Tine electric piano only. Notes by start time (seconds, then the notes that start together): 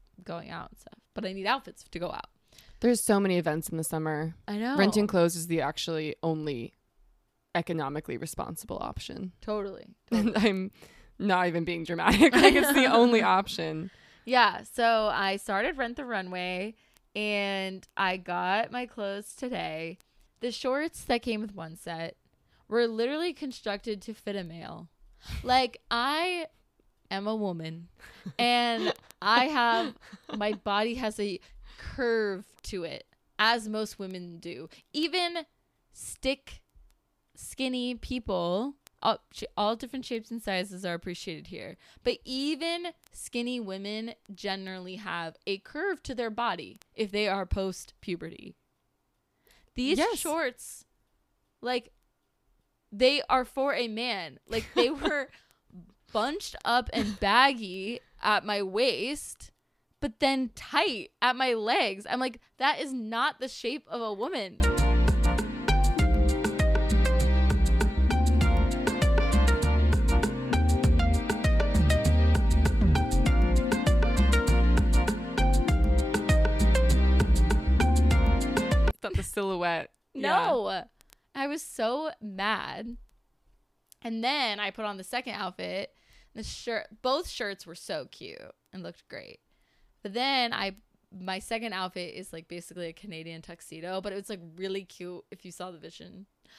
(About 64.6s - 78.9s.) Already playing: A#3 C4 D4 F4 C5
65.96 D#4 G4
66.01 C5
68.09 A#3 C4 D4 F4
68.14 C5
70.51 A#3 C4 D#4 G4
70.56 C5
72.95 A#3 C4 D#4 G4 C5
73.24 A#3 C4 D4 F4
75.37 A#3 C4 D4 F4 C5
75.66 D#4 G4
75.71 B4
75.78 C5
77.78 A#3 C4 D4 F4
77.83 C5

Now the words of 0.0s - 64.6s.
going out and stuff but I need outfits to go out There's so many events in the summer. I know Renting clothes is the actually only economically responsible option. totally And I'm not even being dramatic. Like it's the only option. Yeah, so I started Rent the Runway and I got my clothes today. The shorts that came with one set were literally constructed to fit a male. Like I am a woman and I have my body has a curve to it as most women do. Even stick skinny people all, all different shapes and sizes are appreciated here. But even skinny women generally have a curve to their body if they are post puberty. These Yes. shorts, like, they are for a man. Like, they were bunched up and baggy at my waist, but then tight at my legs. I'm like, that is not the shape of a woman.